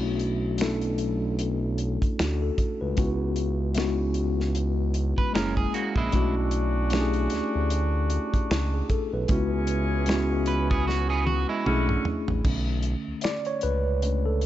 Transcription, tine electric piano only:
0.00 0.47 A3 medium
0.00 0.48 C#4 medium
0.00 0.48 D4 medium
0.00 0.48 E4 medium
0.00 0.49 F#4 medium
0.60 1.89 A3 medium
0.60 1.90 C#4 medium
0.60 1.90 D4 medium
0.60 1.90 E4 medium
0.60 1.91 A4 medium
2.19 2.41 F#4 medium
2.42 2.79 A4 medium
2.81 3.18 B4 medium
2.96 3.63 G#3 medium
2.96 3.63 B3 medium
2.96 3.64 C#4 medium
2.96 3.64 E4 medium
2.96 3.64 F#4 medium
3.75 5.05 G#3 medium
3.75 5.06 B3 medium
3.75 5.06 C#4 medium
3.75 3.85 D#4 medium
3.75 5.07 F#4 medium
3.84 5.10 E4 medium
5.33 6.00 G#3 medium
5.33 6.00 A#3 medium
5.33 6.01 C#4 medium
5.33 6.01 E4 medium
5.33 6.01 G#4 medium
6.12 6.79 A3 medium
6.12 6.79 C#4 medium
6.12 6.80 D4 medium
6.12 6.80 E4 medium
6.12 6.80 F#4 medium
6.92 8.21 A3 medium
6.92 8.21 C#4 medium
6.92 8.22 D4 medium
6.92 8.22 E4 medium
6.92 7.01 G4 medium
7.01 8.26 G#4 medium
8.74 8.89 G#4 medium
8.90 9.12 A4 medium
9.13 9.50 B4 medium
9.29 9.95 G#3 medium
9.29 9.95 B3 medium
9.29 9.96 C#4 medium
9.29 9.96 E4 medium
9.29 9.97 F#4 medium
10.07 11.37 G#3 medium
10.07 11.37 B3 medium
10.07 11.38 C#4 medium
10.07 11.38 E4 medium
10.07 11.38 F#4 medium
11.65 12.32 A3 medium
11.65 12.32 C#4 medium
11.65 12.32 D4 medium
11.65 12.33 E4 medium
11.65 12.33 G#4 medium
12.45 13.59 D3 soft
12.45 13.60 A3 soft
12.45 13.60 C#4 medium
13.24 13.47 D5 medium
13.47 13.64 C#5 loud
13.63 14.27 B4 medium
14.02 14.38 A3 soft
14.02 14.38 C#4 soft
14.02 14.38 D4 soft
14.26 14.45 A4 medium

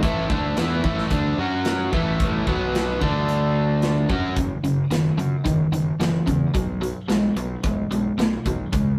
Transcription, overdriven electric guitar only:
0.03 0.29 A2 medium
0.03 0.29 E3 medium
0.03 0.29 A3 loud
0.30 0.56 D3 medium
0.30 0.57 A3 medium
0.30 0.57 D4 loud
0.57 0.83 E3 medium
0.57 0.84 B3 medium
0.57 0.84 E4 loud
0.84 1.10 A2 medium
0.84 1.11 E3 medium
0.84 1.10 A3 medium
1.11 1.37 D3 loud
1.11 1.38 A3 medium
1.11 1.38 D4 loud
1.39 1.92 F#3 loud
1.39 1.93 C#4 medium
1.39 1.93 F#4 medium
1.92 2.46 A2 medium
1.92 2.46 E3 loud
1.92 2.47 A3 loud
2.47 3.01 B2 medium
2.47 3.01 F#3 medium
2.47 3.01 B3 loud
3.01 4.09 D3 medium
3.01 4.09 A3 medium
3.01 4.10 D4 medium
4.09 4.36 F#3 medium
4.09 4.36 C#4 loud
4.09 4.37 F#4 medium
4.37 4.61 F#2 medium
4.37 4.62 C#3 medium
4.64 4.89 F#2 medium
4.64 4.89 C#3 medium
4.91 5.16 F#2 medium
4.91 5.16 D#3 medium
5.18 5.43 F#2 medium
5.18 5.43 C#3 medium
5.45 5.70 F#2 medium
5.45 5.70 D#3 loud
5.73 5.98 F#2 medium
5.73 5.98 D#3 medium
6.00 6.25 F#2 medium
6.00 6.25 E3 medium
6.27 6.52 F#2 medium
6.27 6.52 C#3 medium
6.54 6.79 B2 medium
6.54 6.80 F#3 medium
6.81 7.07 B2 medium
6.81 7.07 F#3 medium
7.08 7.34 B2 medium
7.08 7.34 G#3 loud
7.37 7.61 B2 medium
7.37 7.62 F#3 medium
7.64 7.89 B2 medium
7.64 7.89 G#3 medium
7.91 8.16 B2 medium
7.91 8.16 G#3 medium
8.18 8.43 B2 medium
8.18 8.43 A3 loud
8.46 8.71 B2 medium
8.46 8.71 F#3 medium
8.73 8.98 C#3 medium
8.73 8.98 G#3 medium

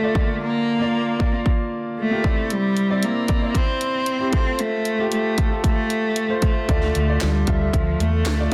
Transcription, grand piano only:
0.00 0.17 D3 medium
0.00 0.18 A3 medium
0.00 0.03 F4 medium
0.00 0.15 F4 medium
0.00 0.04 D5 medium
0.00 0.16 D5 medium
0.00 0.18 F5 medium
0.15 0.90 D3 medium
0.15 0.75 A#3 medium
0.15 0.75 F4 medium
0.15 0.76 D5 medium
0.79 1.16 A#3 medium
0.79 1.16 F4 medium
0.79 1.17 D5 medium
1.19 1.31 A#3 medium
1.19 1.31 F4 medium
1.19 1.32 D5 medium
1.32 2.04 A#3 medium
1.32 2.04 F4 medium
1.32 2.05 F5 medium
2.11 2.24 A#3 medium
2.11 2.24 F4 medium
2.11 2.25 G4 medium
2.23 2.99 C3 medium
2.23 2.83 C4 medium
2.23 2.84 E4 medium
2.23 2.84 D5 medium
2.89 3.25 C4 medium
2.89 3.25 E4 medium
2.89 3.26 D5 medium
3.27 3.39 C4 medium
3.27 3.40 E4 medium
3.27 3.41 D5 medium
3.41 4.13 C4 medium
3.41 4.13 E4 medium
3.41 4.14 D5 medium
4.19 4.33 C4 medium
4.19 4.33 E4 medium
4.19 4.34 G4 medium
4.32 4.92 A3 medium
4.32 4.92 F4 medium
4.32 4.93 C5 medium
4.98 5.34 A3 medium
4.98 5.35 F4 medium
4.98 5.35 G4 medium
5.37 5.49 A3 medium
5.37 5.50 F4 medium
5.37 5.50 A4 medium
5.50 6.22 A3 medium
5.50 6.23 F4 soft
5.50 6.23 A4 medium
6.28 6.65 A3 medium
6.28 6.65 F4 medium
6.28 6.65 C5 medium
6.68 7.43 D3 medium
6.68 7.04 A3 medium
6.68 7.04 F4 medium
6.68 7.05 D5 medium
7.08 7.43 A3 medium
7.08 7.44 F4 medium
7.08 7.44 D5 medium
7.47 7.58 A3 medium
7.47 7.58 F4 medium
7.47 7.59 E5 medium
7.60 8.31 A3 medium
7.60 8.31 F4 soft
7.60 8.32 E5 medium
8.38 8.51 A3 medium
8.38 8.51 F4 medium
8.38 8.52 D5 medium

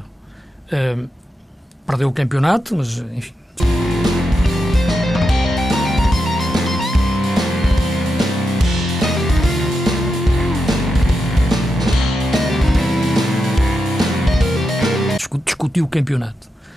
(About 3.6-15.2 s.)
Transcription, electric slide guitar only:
3.60 4.17 F4 loud
4.45 4.73 G4 medium
4.75 4.88 C5 medium
4.89 5.02 D#5 medium
5.03 5.16 C5 medium
5.16 5.29 D#5 medium
5.30 5.43 G5 medium
5.44 5.57 D#5 medium
5.58 5.71 G5 medium
5.73 5.85 A#5 medium
5.85 5.98 G5 medium
5.99 6.12 A#5 medium
6.13 6.26 C6 medium
6.27 6.39 A#5 medium
6.40 6.53 C6 medium
6.67 6.80 C6 loud
6.81 8.02 C6 medium
9.04 9.16 D#5 loud
9.17 9.30 G4 loud
9.29 9.43 D#4 loud
9.42 10.63 F4 loud
12.34 12.47 D#5 loud
12.50 12.62 G4 loud
12.63 12.75 D#4 medium
12.79 13.98 E4 loud
14.28 14.41 D#5 loud
14.41 14.54 A#4 loud
14.57 14.69 G4 loud
14.69 14.82 D#5 medium
14.81 14.95 A#4 medium
14.96 15.09 G4 loud
15.09 15.18 D#5 medium

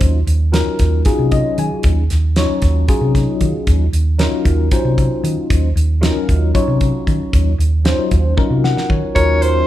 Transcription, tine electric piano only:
0.00 0.19 F#3 medium
0.00 0.19 C#4 medium
0.00 0.19 D#4 medium
0.00 0.19 F4 medium
0.00 0.19 C5 medium
0.52 1.01 F#3 medium
0.52 1.01 C#4 medium
0.52 1.02 D#4 medium
0.52 1.02 F4 medium
0.52 1.02 A#4 medium
1.05 2.02 F#3 medium
1.05 2.02 C#4 medium
1.05 2.02 D#4 medium
1.05 2.02 F4 medium
1.05 2.02 G#4 medium
1.32 1.56 D#5 medium
1.59 1.83 G#5 medium
2.37 2.85 F#3 medium
2.37 2.85 C#4 medium
2.37 2.85 D#4 medium
2.37 2.85 F4 medium
2.37 2.86 C#5 medium
2.88 3.85 F#3 medium
2.88 3.85 C#4 medium
2.88 3.85 D#4 medium
2.88 3.85 F4 medium
2.88 3.85 G#4 medium
4.18 4.67 F#3 medium
4.18 4.67 C#4 medium
4.18 4.67 D#4 medium
4.18 4.68 F4 medium
4.18 4.68 A#4 medium
4.72 5.68 F#3 medium
4.72 5.68 C#4 medium
4.72 5.68 D#4 medium
4.72 5.68 F4 medium
4.72 5.69 C5 medium
6.01 6.50 F#3 medium
6.01 6.50 C#4 medium
6.01 6.50 D#4 medium
6.01 6.50 F4 medium
6.01 6.50 A#4 medium
6.54 7.51 F#3 medium
6.54 7.51 C#4 medium
6.54 7.51 D#4 medium
6.54 7.51 F4 medium
6.54 7.51 C#5 medium
7.85 8.33 F#3 medium
7.85 8.33 C#4 medium
7.85 8.33 D#4 medium
7.85 8.33 F4 medium
7.85 8.34 C5 medium
8.37 9.13 F#3 medium
8.37 9.14 C#4 medium
8.37 9.14 D#4 medium
8.37 9.14 F4 medium
8.37 9.14 A#4 medium
8.64 8.88 F#5 medium
8.90 9.14 C#5 medium
9.14 9.63 F#3 medium
9.14 9.64 C#4 medium
9.14 9.64 D#4 medium
9.14 9.64 F4 medium
9.14 9.64 A#4 medium

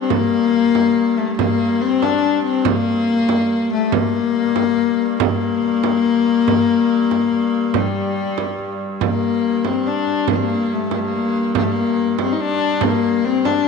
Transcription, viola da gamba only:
0.00 0.11 C4 medium
0.09 1.19 A#3 loud
1.17 1.37 A3 medium
1.37 1.83 A#3 medium
1.81 2.04 C4 medium
2.03 2.44 D4 medium
2.44 2.68 C4 medium
2.66 3.72 A#3 loud
3.73 3.94 A3 medium
3.92 5.20 A#3 medium
5.21 7.78 A#3 loud
7.76 8.81 G3 medium
9.03 9.67 A#3 medium
9.66 9.89 C4 medium
9.87 10.29 D4 medium
10.31 10.37 A#3 medium
10.35 10.45 C4 medium
10.43 10.74 A#3 medium
10.73 10.95 A3 medium
10.94 11.00 A#3 medium
10.98 11.08 A3 medium
11.07 11.56 A#3 medium
11.56 11.65 A#3 medium
11.63 11.73 A3 medium
11.71 12.20 A#3 medium
12.20 12.34 C4 medium
12.32 12.42 D#4 medium
12.40 12.85 D4 medium
12.83 13.26 A#3 medium
13.24 13.46 C4 medium
13.45 13.67 D4 medium

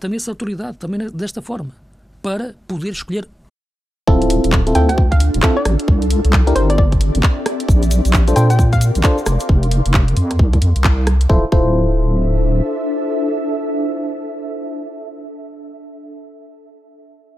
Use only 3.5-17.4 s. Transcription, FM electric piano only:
4.07 4.61 C4 loud
4.07 4.61 E4 medium
4.07 4.61 F4 medium
4.07 4.61 A4 loud
4.67 4.74 C4 medium
4.67 4.74 E4 medium
4.67 4.74 F4 medium
4.67 4.74 A4 medium
4.75 4.88 C4 medium
4.75 4.88 E4 medium
4.75 4.88 F4 medium
4.75 4.88 A4 loud
5.43 5.56 C4 medium
5.43 5.56 E4 medium
5.43 5.56 F4 medium
5.43 5.56 A4 loud
6.47 6.54 D4 medium
6.47 6.54 E4 medium
6.47 6.54 G4 medium
6.47 6.54 A#4 loud
6.55 6.69 D4 medium
6.55 6.69 A#4 medium
8.28 8.35 D4 medium
8.28 8.35 F4 medium
8.28 8.35 A4 medium
8.28 8.35 C5 medium
8.36 8.49 D4 loud
8.36 8.49 F4 medium
8.36 8.49 A4 medium
8.36 8.49 C5 loud
9.04 9.17 D4 medium
9.04 9.17 F4 medium
9.04 9.17 A4 medium
9.04 9.17 C5 loud
11.29 11.44 E4 medium
11.29 11.44 F4 medium
11.29 11.44 A4 medium
11.29 11.44 C5 medium
11.52 15.21 E4 medium
11.52 15.21 F4 medium
11.52 15.21 A4 medium
11.52 15.21 C5 loud

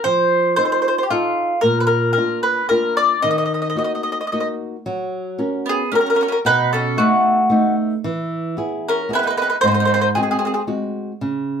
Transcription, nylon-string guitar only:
0.05 0.56 F3 medium
0.58 1.00 D#4 soft
0.58 1.00 F4 soft
0.58 1.00 A4 soft
1.11 1.53 D#4 soft
1.11 1.53 F4 soft
1.11 1.53 A4 soft
1.63 2.14 A#2 medium
2.17 2.59 A#3 soft
2.17 2.59 D4 soft
2.17 2.59 F4 soft
2.70 3.13 A#3 soft
2.70 3.13 D4 soft
2.70 3.13 F4 soft
3.24 3.75 D#3 medium
3.75 4.19 A#3 soft
3.75 4.20 D#4 soft
3.75 4.20 F#4 soft
4.33 4.75 A#3 soft
4.33 4.75 D#4 soft
4.33 4.76 F#4 soft
4.86 5.37 F#3 medium
5.38 5.81 C#4 soft
5.38 5.82 F#4 soft
5.38 5.81 A#4 soft
5.92 6.35 C#4 soft
5.92 6.35 F#4 soft
5.92 6.35 A#4 soft
6.45 6.97 B2 medium
6.97 7.40 A3 soft
6.97 7.40 B3 soft
6.97 7.40 D#4 soft
7.50 7.93 A3 soft
7.50 7.93 B3 soft
7.50 7.94 D#4 medium
8.04 8.56 E3 medium
8.57 8.99 B3 soft
8.57 9.00 E4 soft
8.57 9.00 G#4 soft
9.09 9.51 B3 soft
9.09 9.52 E4 soft
9.09 9.52 G#4 soft
9.63 10.14 G#2 medium
10.16 10.59 G#3 soft
10.16 10.59 C4 soft
10.16 10.59 F#4 soft
10.67 11.11 G#3 soft
10.67 11.11 C4 soft
10.67 11.11 F#4 soft
11.21 11.60 C#3 medium

